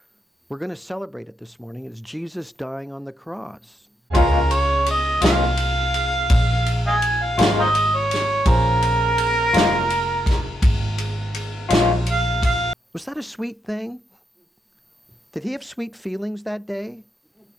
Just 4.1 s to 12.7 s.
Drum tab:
RD |xxxxxxxxxxxx|xxxxxxxxxxxx|
SD |---o-----o-o|---o-o---o--|
BD |o-----o-----|o----oo----o|